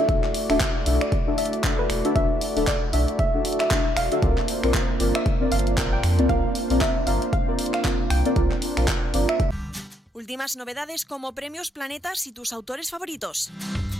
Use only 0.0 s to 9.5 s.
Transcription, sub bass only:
0, 0, Header, 1, 2, 480
1, 0, Start_track
1, 0, Tempo, 517241
1, 81, Time_signature, 4, 2, 24, 8
1, 8823, End_track
2, 0, Start_track
2, 0, Title_t, "Sub bass"
2, 0, Program_c, 0, 38
2, 81, Note_on_c, 0, 28, 103
2, 195, Note_off_c, 0, 28, 0
2, 461, Note_on_c, 0, 26, 85
2, 542, Note_off_c, 0, 26, 0
2, 801, Note_on_c, 0, 35, 101
2, 915, Note_off_c, 0, 35, 0
2, 1761, Note_on_c, 0, 28, 88
2, 1875, Note_off_c, 0, 28, 0
2, 2001, Note_on_c, 0, 28, 100
2, 2114, Note_off_c, 0, 28, 0
2, 2382, Note_on_c, 0, 26, 87
2, 2462, Note_off_c, 0, 26, 0
2, 2721, Note_on_c, 0, 35, 98
2, 2835, Note_off_c, 0, 35, 0
2, 3680, Note_on_c, 0, 28, 91
2, 3794, Note_off_c, 0, 28, 0
2, 3921, Note_on_c, 0, 36, 103
2, 4035, Note_off_c, 0, 36, 0
2, 4301, Note_on_c, 0, 34, 86
2, 4382, Note_off_c, 0, 34, 0
2, 4640, Note_on_c, 0, 31, 103
2, 4754, Note_off_c, 0, 31, 0
2, 5120, Note_on_c, 0, 31, 82
2, 5570, Note_off_c, 0, 31, 0
2, 5600, Note_on_c, 0, 41, 82
2, 5740, Note_on_c, 0, 36, 88
2, 5754, Note_off_c, 0, 41, 0
2, 5821, Note_off_c, 0, 36, 0
2, 5841, Note_on_c, 0, 36, 100
2, 5955, Note_off_c, 0, 36, 0
2, 6220, Note_on_c, 0, 34, 84
2, 6301, Note_off_c, 0, 34, 0
2, 6560, Note_on_c, 0, 31, 98
2, 6674, Note_off_c, 0, 31, 0
2, 7519, Note_on_c, 0, 36, 89
2, 7634, Note_off_c, 0, 36, 0
2, 7761, Note_on_c, 0, 36, 103
2, 7875, Note_off_c, 0, 36, 0
2, 8141, Note_on_c, 0, 34, 84
2, 8222, Note_off_c, 0, 34, 0
2, 8480, Note_on_c, 0, 31, 99
2, 8594, Note_off_c, 0, 31, 0
2, 8823, End_track
0, 0, End_of_file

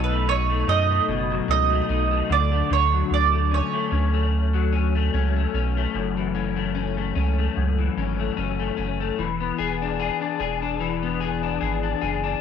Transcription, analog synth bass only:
0, 0, Header, 1, 2, 480
1, 0, Start_track
1, 0, Key_signature, 3, "minor"
1, 0, Tempo, 810811
1, 1603, Time_signature, 4, 2, 24, 8
1, 7343, End_track
2, 0, Start_track
2, 0, Title_t, "Analog synth bass"
2, 0, Program_c, 0, 38
2, 0, Note_on_c, 0, 35, 89
2, 378, Note_off_c, 0, 35, 0
2, 401, Note_on_c, 0, 42, 86
2, 594, Note_off_c, 0, 42, 0
2, 641, Note_on_c, 0, 30, 91
2, 833, Note_off_c, 0, 30, 0
2, 880, Note_on_c, 0, 37, 85
2, 1073, Note_off_c, 0, 37, 0
2, 1121, Note_on_c, 0, 35, 100
2, 1314, Note_off_c, 0, 35, 0
2, 1361, Note_on_c, 0, 38, 86
2, 1554, Note_off_c, 0, 38, 0
2, 1602, Note_on_c, 0, 38, 103
2, 1794, Note_off_c, 0, 38, 0
2, 1840, Note_on_c, 0, 38, 98
2, 2139, Note_off_c, 0, 38, 0
2, 2321, Note_on_c, 0, 38, 81
2, 3018, Note_off_c, 0, 38, 0
2, 3042, Note_on_c, 0, 37, 100
2, 3234, Note_off_c, 0, 37, 0
2, 3279, Note_on_c, 0, 35, 82
2, 3472, Note_off_c, 0, 35, 0
2, 3521, Note_on_c, 0, 30, 92
2, 4217, Note_off_c, 0, 30, 0
2, 4239, Note_on_c, 0, 37, 89
2, 4432, Note_off_c, 0, 37, 0
2, 4481, Note_on_c, 0, 37, 83
2, 4673, Note_off_c, 0, 37, 0
2, 4720, Note_on_c, 0, 32, 86
2, 4912, Note_off_c, 0, 32, 0
2, 4961, Note_on_c, 0, 30, 92
2, 5153, Note_off_c, 0, 30, 0
2, 5201, Note_on_c, 0, 30, 76
2, 5393, Note_off_c, 0, 30, 0
2, 5442, Note_on_c, 0, 28, 97
2, 5633, Note_off_c, 0, 28, 0
2, 5682, Note_on_c, 0, 28, 91
2, 5979, Note_off_c, 0, 28, 0
2, 6159, Note_on_c, 0, 28, 102
2, 6855, Note_off_c, 0, 28, 0
2, 6879, Note_on_c, 0, 32, 100
2, 7070, Note_off_c, 0, 32, 0
2, 7119, Note_on_c, 0, 30, 82
2, 7310, Note_off_c, 0, 30, 0
2, 7343, End_track
0, 0, End_of_file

